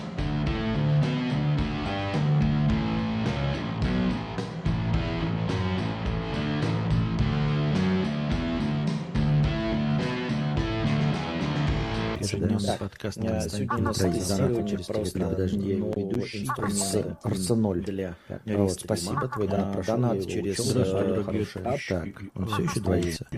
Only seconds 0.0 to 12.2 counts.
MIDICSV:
0, 0, Header, 1, 4, 480
1, 0, Start_track
1, 0, Tempo, 560748
1, 398, Time_signature, 4, 2, 24, 8
1, 10406, End_track
2, 0, Start_track
2, 0, Title_t, "Distorted electric guitar"
2, 0, Program_c, 0, 30
2, 156, Note_on_c, 0, 50, 67
2, 156, Note_on_c, 0, 57, 76
2, 349, Note_off_c, 0, 50, 0
2, 349, Note_off_c, 0, 57, 0
2, 395, Note_on_c, 0, 57, 88
2, 402, Note_on_c, 0, 69, 95
2, 405, Note_on_c, 0, 64, 86
2, 629, Note_off_c, 0, 57, 0
2, 633, Note_off_c, 0, 69, 0
2, 634, Note_off_c, 0, 64, 0
2, 645, Note_on_c, 0, 50, 66
2, 646, Note_on_c, 0, 57, 67
2, 833, Note_off_c, 0, 50, 0
2, 834, Note_off_c, 0, 57, 0
2, 871, Note_on_c, 0, 59, 95
2, 883, Note_on_c, 0, 66, 91
2, 892, Note_on_c, 0, 71, 105
2, 1107, Note_off_c, 0, 59, 0
2, 1113, Note_off_c, 0, 66, 0
2, 1118, Note_off_c, 0, 71, 0
2, 1120, Note_on_c, 0, 50, 67
2, 1125, Note_on_c, 0, 57, 83
2, 1311, Note_off_c, 0, 50, 0
2, 1314, Note_off_c, 0, 57, 0
2, 1349, Note_on_c, 0, 50, 83
2, 1363, Note_on_c, 0, 57, 90
2, 1366, Note_on_c, 0, 62, 97
2, 1579, Note_off_c, 0, 62, 0
2, 1580, Note_off_c, 0, 57, 0
2, 1584, Note_on_c, 0, 55, 97
2, 1586, Note_off_c, 0, 50, 0
2, 1589, Note_on_c, 0, 62, 90
2, 1592, Note_on_c, 0, 67, 93
2, 1823, Note_off_c, 0, 55, 0
2, 1826, Note_off_c, 0, 62, 0
2, 1826, Note_on_c, 0, 50, 64
2, 1827, Note_off_c, 0, 67, 0
2, 1828, Note_on_c, 0, 57, 59
2, 2024, Note_off_c, 0, 50, 0
2, 2025, Note_off_c, 0, 57, 0
2, 2061, Note_on_c, 0, 57, 69
2, 2062, Note_on_c, 0, 50, 72
2, 2261, Note_off_c, 0, 57, 0
2, 2262, Note_off_c, 0, 50, 0
2, 2298, Note_on_c, 0, 45, 84
2, 2306, Note_on_c, 0, 52, 94
2, 2310, Note_on_c, 0, 57, 103
2, 2777, Note_off_c, 0, 45, 0
2, 2780, Note_on_c, 0, 49, 93
2, 2785, Note_off_c, 0, 52, 0
2, 2787, Note_off_c, 0, 57, 0
2, 2794, Note_on_c, 0, 56, 94
2, 2798, Note_on_c, 0, 61, 102
2, 3022, Note_off_c, 0, 49, 0
2, 3029, Note_off_c, 0, 56, 0
2, 3031, Note_off_c, 0, 61, 0
2, 3035, Note_on_c, 0, 45, 62
2, 3035, Note_on_c, 0, 52, 70
2, 3228, Note_off_c, 0, 45, 0
2, 3228, Note_off_c, 0, 52, 0
2, 3282, Note_on_c, 0, 47, 76
2, 3288, Note_on_c, 0, 54, 90
2, 3289, Note_on_c, 0, 59, 92
2, 3508, Note_off_c, 0, 54, 0
2, 3512, Note_on_c, 0, 52, 80
2, 3513, Note_off_c, 0, 47, 0
2, 3516, Note_off_c, 0, 59, 0
2, 3516, Note_on_c, 0, 45, 71
2, 3707, Note_off_c, 0, 52, 0
2, 3709, Note_off_c, 0, 45, 0
2, 3983, Note_on_c, 0, 52, 73
2, 3985, Note_on_c, 0, 45, 66
2, 4182, Note_off_c, 0, 52, 0
2, 4183, Note_off_c, 0, 45, 0
2, 4220, Note_on_c, 0, 52, 77
2, 4221, Note_on_c, 0, 59, 81
2, 4222, Note_on_c, 0, 64, 106
2, 4448, Note_off_c, 0, 52, 0
2, 4454, Note_on_c, 0, 45, 66
2, 4455, Note_off_c, 0, 59, 0
2, 4458, Note_on_c, 0, 52, 71
2, 4463, Note_off_c, 0, 64, 0
2, 4658, Note_off_c, 0, 45, 0
2, 4660, Note_off_c, 0, 52, 0
2, 4688, Note_on_c, 0, 54, 87
2, 4690, Note_on_c, 0, 61, 101
2, 4703, Note_on_c, 0, 66, 105
2, 4936, Note_off_c, 0, 54, 0
2, 4937, Note_off_c, 0, 61, 0
2, 4943, Note_off_c, 0, 66, 0
2, 4946, Note_on_c, 0, 45, 68
2, 4951, Note_on_c, 0, 52, 66
2, 5144, Note_off_c, 0, 45, 0
2, 5147, Note_off_c, 0, 52, 0
2, 5177, Note_on_c, 0, 45, 90
2, 5180, Note_on_c, 0, 52, 86
2, 5184, Note_on_c, 0, 57, 103
2, 5414, Note_off_c, 0, 57, 0
2, 5417, Note_off_c, 0, 45, 0
2, 5421, Note_off_c, 0, 52, 0
2, 5421, Note_on_c, 0, 50, 97
2, 5424, Note_on_c, 0, 57, 100
2, 5439, Note_on_c, 0, 62, 109
2, 5657, Note_off_c, 0, 50, 0
2, 5660, Note_on_c, 0, 45, 70
2, 5664, Note_off_c, 0, 57, 0
2, 5670, Note_on_c, 0, 52, 73
2, 5672, Note_off_c, 0, 62, 0
2, 5861, Note_off_c, 0, 45, 0
2, 5867, Note_off_c, 0, 52, 0
2, 5915, Note_on_c, 0, 52, 76
2, 5916, Note_on_c, 0, 45, 68
2, 6109, Note_off_c, 0, 45, 0
2, 6109, Note_off_c, 0, 52, 0
2, 6155, Note_on_c, 0, 50, 82
2, 6161, Note_on_c, 0, 57, 102
2, 6170, Note_on_c, 0, 62, 97
2, 6620, Note_off_c, 0, 50, 0
2, 6623, Note_on_c, 0, 54, 95
2, 6624, Note_off_c, 0, 57, 0
2, 6627, Note_off_c, 0, 62, 0
2, 6628, Note_on_c, 0, 61, 89
2, 6630, Note_on_c, 0, 66, 112
2, 6864, Note_off_c, 0, 54, 0
2, 6866, Note_off_c, 0, 61, 0
2, 6868, Note_off_c, 0, 66, 0
2, 6870, Note_on_c, 0, 50, 70
2, 6876, Note_on_c, 0, 57, 77
2, 7067, Note_off_c, 0, 50, 0
2, 7070, Note_off_c, 0, 57, 0
2, 7102, Note_on_c, 0, 52, 89
2, 7111, Note_on_c, 0, 59, 95
2, 7114, Note_on_c, 0, 64, 104
2, 7344, Note_off_c, 0, 52, 0
2, 7348, Note_off_c, 0, 59, 0
2, 7350, Note_off_c, 0, 64, 0
2, 7357, Note_on_c, 0, 57, 69
2, 7358, Note_on_c, 0, 50, 68
2, 7550, Note_off_c, 0, 57, 0
2, 7551, Note_off_c, 0, 50, 0
2, 7830, Note_on_c, 0, 50, 69
2, 7831, Note_on_c, 0, 57, 79
2, 8027, Note_off_c, 0, 50, 0
2, 8027, Note_off_c, 0, 57, 0
2, 8081, Note_on_c, 0, 57, 93
2, 8088, Note_on_c, 0, 64, 88
2, 8088, Note_on_c, 0, 69, 100
2, 8311, Note_off_c, 0, 57, 0
2, 8316, Note_off_c, 0, 69, 0
2, 8316, Note_on_c, 0, 50, 60
2, 8317, Note_off_c, 0, 64, 0
2, 8321, Note_on_c, 0, 57, 83
2, 8510, Note_off_c, 0, 50, 0
2, 8512, Note_off_c, 0, 57, 0
2, 8547, Note_on_c, 0, 59, 93
2, 8549, Note_on_c, 0, 66, 98
2, 8553, Note_on_c, 0, 71, 90
2, 8786, Note_off_c, 0, 59, 0
2, 8787, Note_off_c, 0, 66, 0
2, 8789, Note_off_c, 0, 71, 0
2, 8800, Note_on_c, 0, 50, 69
2, 8805, Note_on_c, 0, 57, 66
2, 8991, Note_off_c, 0, 50, 0
2, 8994, Note_off_c, 0, 57, 0
2, 9046, Note_on_c, 0, 57, 89
2, 9046, Note_on_c, 0, 64, 85
2, 9049, Note_on_c, 0, 69, 99
2, 9270, Note_off_c, 0, 57, 0
2, 9271, Note_on_c, 0, 50, 94
2, 9275, Note_off_c, 0, 64, 0
2, 9276, Note_off_c, 0, 69, 0
2, 9280, Note_on_c, 0, 57, 98
2, 9289, Note_on_c, 0, 62, 110
2, 9507, Note_off_c, 0, 50, 0
2, 9512, Note_off_c, 0, 57, 0
2, 9515, Note_on_c, 0, 52, 82
2, 9516, Note_off_c, 0, 62, 0
2, 9524, Note_on_c, 0, 59, 95
2, 9527, Note_on_c, 0, 64, 95
2, 9749, Note_off_c, 0, 52, 0
2, 9753, Note_off_c, 0, 59, 0
2, 9755, Note_off_c, 0, 64, 0
2, 9757, Note_on_c, 0, 50, 105
2, 9762, Note_on_c, 0, 57, 103
2, 9770, Note_on_c, 0, 62, 105
2, 9982, Note_off_c, 0, 50, 0
2, 9986, Note_on_c, 0, 45, 82
2, 9987, Note_off_c, 0, 57, 0
2, 9993, Note_off_c, 0, 62, 0
2, 9993, Note_on_c, 0, 52, 98
2, 9997, Note_on_c, 0, 57, 109
2, 10406, Note_off_c, 0, 45, 0
2, 10406, Note_off_c, 0, 52, 0
2, 10406, Note_off_c, 0, 57, 0
2, 10406, End_track
3, 0, Start_track
3, 0, Title_t, "Picked electric bass"
3, 0, Program_c, 1, 34
3, 152, Note_on_c, 1, 38, 80
3, 378, Note_off_c, 1, 38, 0
3, 397, Note_on_c, 1, 45, 90
3, 621, Note_off_c, 1, 45, 0
3, 635, Note_on_c, 1, 38, 76
3, 860, Note_off_c, 1, 38, 0
3, 882, Note_on_c, 1, 47, 99
3, 1103, Note_off_c, 1, 47, 0
3, 1140, Note_on_c, 1, 38, 85
3, 1349, Note_off_c, 1, 38, 0
3, 1354, Note_on_c, 1, 38, 91
3, 1579, Note_off_c, 1, 38, 0
3, 1600, Note_on_c, 1, 43, 92
3, 1822, Note_off_c, 1, 43, 0
3, 1841, Note_on_c, 1, 38, 79
3, 2063, Note_off_c, 1, 38, 0
3, 2074, Note_on_c, 1, 38, 77
3, 2299, Note_off_c, 1, 38, 0
3, 2312, Note_on_c, 1, 33, 87
3, 2761, Note_off_c, 1, 33, 0
3, 2801, Note_on_c, 1, 37, 96
3, 3022, Note_off_c, 1, 37, 0
3, 3031, Note_on_c, 1, 33, 74
3, 3258, Note_off_c, 1, 33, 0
3, 3268, Note_on_c, 1, 35, 91
3, 3495, Note_off_c, 1, 35, 0
3, 3529, Note_on_c, 1, 33, 79
3, 3747, Note_off_c, 1, 33, 0
3, 3992, Note_on_c, 1, 33, 84
3, 4218, Note_off_c, 1, 33, 0
3, 4227, Note_on_c, 1, 40, 94
3, 4456, Note_off_c, 1, 40, 0
3, 4471, Note_on_c, 1, 33, 74
3, 4698, Note_off_c, 1, 33, 0
3, 4707, Note_on_c, 1, 42, 102
3, 4936, Note_off_c, 1, 42, 0
3, 4941, Note_on_c, 1, 33, 75
3, 5172, Note_off_c, 1, 33, 0
3, 5190, Note_on_c, 1, 33, 98
3, 5417, Note_off_c, 1, 33, 0
3, 5427, Note_on_c, 1, 38, 89
3, 5656, Note_off_c, 1, 38, 0
3, 5662, Note_on_c, 1, 33, 78
3, 5893, Note_off_c, 1, 33, 0
3, 5914, Note_on_c, 1, 33, 81
3, 6140, Note_off_c, 1, 33, 0
3, 6155, Note_on_c, 1, 38, 93
3, 6604, Note_off_c, 1, 38, 0
3, 6611, Note_on_c, 1, 42, 96
3, 6847, Note_off_c, 1, 42, 0
3, 6861, Note_on_c, 1, 38, 81
3, 7093, Note_off_c, 1, 38, 0
3, 7120, Note_on_c, 1, 40, 98
3, 7343, Note_off_c, 1, 40, 0
3, 7350, Note_on_c, 1, 38, 71
3, 7578, Note_off_c, 1, 38, 0
3, 7844, Note_on_c, 1, 38, 83
3, 8065, Note_off_c, 1, 38, 0
3, 8076, Note_on_c, 1, 45, 85
3, 8301, Note_off_c, 1, 45, 0
3, 8323, Note_on_c, 1, 38, 76
3, 8539, Note_off_c, 1, 38, 0
3, 8545, Note_on_c, 1, 47, 99
3, 8774, Note_off_c, 1, 47, 0
3, 8818, Note_on_c, 1, 38, 75
3, 9032, Note_off_c, 1, 38, 0
3, 9042, Note_on_c, 1, 45, 86
3, 9263, Note_off_c, 1, 45, 0
3, 9286, Note_on_c, 1, 38, 87
3, 9505, Note_off_c, 1, 38, 0
3, 9521, Note_on_c, 1, 40, 93
3, 9742, Note_off_c, 1, 40, 0
3, 9766, Note_on_c, 1, 38, 92
3, 9984, Note_off_c, 1, 38, 0
3, 10000, Note_on_c, 1, 33, 91
3, 10175, Note_off_c, 1, 33, 0
3, 10248, Note_on_c, 1, 33, 94
3, 10406, Note_off_c, 1, 33, 0
3, 10406, End_track
4, 0, Start_track
4, 0, Title_t, "Drums"
4, 158, Note_on_c, 9, 36, 84
4, 163, Note_on_c, 9, 54, 68
4, 244, Note_off_c, 9, 36, 0
4, 249, Note_off_c, 9, 54, 0
4, 401, Note_on_c, 9, 36, 126
4, 401, Note_on_c, 9, 46, 58
4, 401, Note_on_c, 9, 54, 27
4, 486, Note_off_c, 9, 46, 0
4, 486, Note_off_c, 9, 54, 0
4, 487, Note_off_c, 9, 36, 0
4, 640, Note_on_c, 9, 54, 27
4, 725, Note_off_c, 9, 54, 0
4, 762, Note_on_c, 9, 54, 26
4, 847, Note_off_c, 9, 54, 0
4, 878, Note_on_c, 9, 54, 90
4, 880, Note_on_c, 9, 46, 54
4, 882, Note_on_c, 9, 38, 100
4, 964, Note_off_c, 9, 54, 0
4, 965, Note_off_c, 9, 46, 0
4, 968, Note_off_c, 9, 38, 0
4, 1110, Note_on_c, 9, 54, 75
4, 1196, Note_off_c, 9, 54, 0
4, 1354, Note_on_c, 9, 54, 67
4, 1356, Note_on_c, 9, 46, 61
4, 1357, Note_on_c, 9, 36, 110
4, 1440, Note_off_c, 9, 54, 0
4, 1441, Note_off_c, 9, 46, 0
4, 1442, Note_off_c, 9, 36, 0
4, 1466, Note_on_c, 9, 54, 25
4, 1551, Note_off_c, 9, 54, 0
4, 1588, Note_on_c, 9, 54, 70
4, 1673, Note_off_c, 9, 54, 0
4, 1701, Note_on_c, 9, 54, 25
4, 1786, Note_off_c, 9, 54, 0
4, 1827, Note_on_c, 9, 54, 92
4, 1829, Note_on_c, 9, 46, 61
4, 1831, Note_on_c, 9, 38, 108
4, 1913, Note_off_c, 9, 54, 0
4, 1914, Note_off_c, 9, 46, 0
4, 1917, Note_off_c, 9, 38, 0
4, 2072, Note_on_c, 9, 36, 88
4, 2158, Note_off_c, 9, 36, 0
4, 2296, Note_on_c, 9, 46, 54
4, 2310, Note_on_c, 9, 36, 112
4, 2382, Note_off_c, 9, 46, 0
4, 2396, Note_off_c, 9, 36, 0
4, 2554, Note_on_c, 9, 54, 29
4, 2639, Note_off_c, 9, 54, 0
4, 2787, Note_on_c, 9, 46, 50
4, 2790, Note_on_c, 9, 38, 98
4, 2790, Note_on_c, 9, 54, 90
4, 2873, Note_off_c, 9, 46, 0
4, 2875, Note_off_c, 9, 38, 0
4, 2876, Note_off_c, 9, 54, 0
4, 3033, Note_on_c, 9, 54, 68
4, 3119, Note_off_c, 9, 54, 0
4, 3267, Note_on_c, 9, 46, 56
4, 3272, Note_on_c, 9, 36, 119
4, 3284, Note_on_c, 9, 54, 71
4, 3352, Note_off_c, 9, 46, 0
4, 3357, Note_off_c, 9, 36, 0
4, 3370, Note_off_c, 9, 54, 0
4, 3516, Note_on_c, 9, 54, 68
4, 3602, Note_off_c, 9, 54, 0
4, 3749, Note_on_c, 9, 46, 62
4, 3751, Note_on_c, 9, 38, 115
4, 3754, Note_on_c, 9, 54, 91
4, 3834, Note_off_c, 9, 46, 0
4, 3837, Note_off_c, 9, 38, 0
4, 3840, Note_off_c, 9, 54, 0
4, 3990, Note_on_c, 9, 36, 83
4, 3997, Note_on_c, 9, 54, 63
4, 4076, Note_off_c, 9, 36, 0
4, 4083, Note_off_c, 9, 54, 0
4, 4227, Note_on_c, 9, 46, 62
4, 4228, Note_on_c, 9, 36, 121
4, 4313, Note_off_c, 9, 46, 0
4, 4314, Note_off_c, 9, 36, 0
4, 4459, Note_on_c, 9, 54, 27
4, 4545, Note_off_c, 9, 54, 0
4, 4698, Note_on_c, 9, 46, 54
4, 4700, Note_on_c, 9, 38, 101
4, 4704, Note_on_c, 9, 54, 103
4, 4783, Note_off_c, 9, 46, 0
4, 4786, Note_off_c, 9, 38, 0
4, 4790, Note_off_c, 9, 54, 0
4, 4949, Note_on_c, 9, 54, 78
4, 5035, Note_off_c, 9, 54, 0
4, 5179, Note_on_c, 9, 46, 59
4, 5187, Note_on_c, 9, 36, 111
4, 5193, Note_on_c, 9, 54, 86
4, 5264, Note_off_c, 9, 46, 0
4, 5273, Note_off_c, 9, 36, 0
4, 5279, Note_off_c, 9, 54, 0
4, 5424, Note_on_c, 9, 54, 85
4, 5510, Note_off_c, 9, 54, 0
4, 5668, Note_on_c, 9, 54, 117
4, 5669, Note_on_c, 9, 46, 57
4, 5671, Note_on_c, 9, 38, 108
4, 5753, Note_off_c, 9, 54, 0
4, 5754, Note_off_c, 9, 46, 0
4, 5757, Note_off_c, 9, 38, 0
4, 5910, Note_on_c, 9, 36, 87
4, 5910, Note_on_c, 9, 54, 85
4, 5996, Note_off_c, 9, 36, 0
4, 5996, Note_off_c, 9, 54, 0
4, 6152, Note_on_c, 9, 36, 125
4, 6153, Note_on_c, 9, 46, 63
4, 6238, Note_off_c, 9, 36, 0
4, 6238, Note_off_c, 9, 46, 0
4, 6402, Note_on_c, 9, 54, 36
4, 6487, Note_off_c, 9, 54, 0
4, 6633, Note_on_c, 9, 46, 48
4, 6636, Note_on_c, 9, 38, 106
4, 6641, Note_on_c, 9, 54, 120
4, 6719, Note_off_c, 9, 46, 0
4, 6721, Note_off_c, 9, 38, 0
4, 6726, Note_off_c, 9, 54, 0
4, 6885, Note_on_c, 9, 54, 88
4, 6970, Note_off_c, 9, 54, 0
4, 7114, Note_on_c, 9, 46, 57
4, 7119, Note_on_c, 9, 36, 103
4, 7121, Note_on_c, 9, 54, 84
4, 7199, Note_off_c, 9, 46, 0
4, 7204, Note_off_c, 9, 36, 0
4, 7207, Note_off_c, 9, 54, 0
4, 7365, Note_on_c, 9, 54, 87
4, 7450, Note_off_c, 9, 54, 0
4, 7594, Note_on_c, 9, 54, 105
4, 7595, Note_on_c, 9, 46, 58
4, 7598, Note_on_c, 9, 38, 110
4, 7680, Note_off_c, 9, 54, 0
4, 7681, Note_off_c, 9, 46, 0
4, 7684, Note_off_c, 9, 38, 0
4, 7830, Note_on_c, 9, 54, 75
4, 7841, Note_on_c, 9, 36, 89
4, 7915, Note_off_c, 9, 54, 0
4, 7926, Note_off_c, 9, 36, 0
4, 8069, Note_on_c, 9, 46, 59
4, 8073, Note_on_c, 9, 54, 27
4, 8081, Note_on_c, 9, 36, 122
4, 8154, Note_off_c, 9, 46, 0
4, 8159, Note_off_c, 9, 54, 0
4, 8166, Note_off_c, 9, 36, 0
4, 8213, Note_on_c, 9, 54, 29
4, 8299, Note_off_c, 9, 54, 0
4, 8335, Note_on_c, 9, 54, 30
4, 8421, Note_off_c, 9, 54, 0
4, 8474, Note_on_c, 9, 54, 29
4, 8560, Note_off_c, 9, 54, 0
4, 8563, Note_on_c, 9, 46, 61
4, 8566, Note_on_c, 9, 38, 97
4, 8581, Note_on_c, 9, 54, 101
4, 8649, Note_off_c, 9, 46, 0
4, 8651, Note_off_c, 9, 38, 0
4, 8666, Note_off_c, 9, 54, 0
4, 8811, Note_on_c, 9, 54, 80
4, 8897, Note_off_c, 9, 54, 0
4, 9049, Note_on_c, 9, 36, 108
4, 9052, Note_on_c, 9, 38, 59
4, 9069, Note_on_c, 9, 54, 68
4, 9135, Note_off_c, 9, 36, 0
4, 9137, Note_off_c, 9, 38, 0
4, 9154, Note_off_c, 9, 54, 0
4, 9178, Note_on_c, 9, 54, 24
4, 9264, Note_off_c, 9, 54, 0
4, 9297, Note_on_c, 9, 38, 74
4, 9301, Note_on_c, 9, 54, 75
4, 9382, Note_off_c, 9, 38, 0
4, 9387, Note_off_c, 9, 54, 0
4, 9416, Note_on_c, 9, 38, 66
4, 9502, Note_off_c, 9, 38, 0
4, 9533, Note_on_c, 9, 54, 102
4, 9539, Note_on_c, 9, 38, 89
4, 9619, Note_off_c, 9, 54, 0
4, 9625, Note_off_c, 9, 38, 0
4, 9654, Note_on_c, 9, 54, 27
4, 9740, Note_off_c, 9, 54, 0
4, 9764, Note_on_c, 9, 38, 93
4, 9766, Note_on_c, 9, 54, 66
4, 9850, Note_off_c, 9, 38, 0
4, 9851, Note_off_c, 9, 54, 0
4, 9885, Note_on_c, 9, 54, 25
4, 9887, Note_on_c, 9, 38, 83
4, 9971, Note_off_c, 9, 54, 0
4, 9972, Note_off_c, 9, 38, 0
4, 9989, Note_on_c, 9, 49, 124
4, 9989, Note_on_c, 9, 57, 69
4, 9999, Note_on_c, 9, 36, 127
4, 10075, Note_off_c, 9, 49, 0
4, 10075, Note_off_c, 9, 57, 0
4, 10085, Note_off_c, 9, 36, 0
4, 10222, Note_on_c, 9, 54, 97
4, 10307, Note_off_c, 9, 54, 0
4, 10406, End_track
0, 0, End_of_file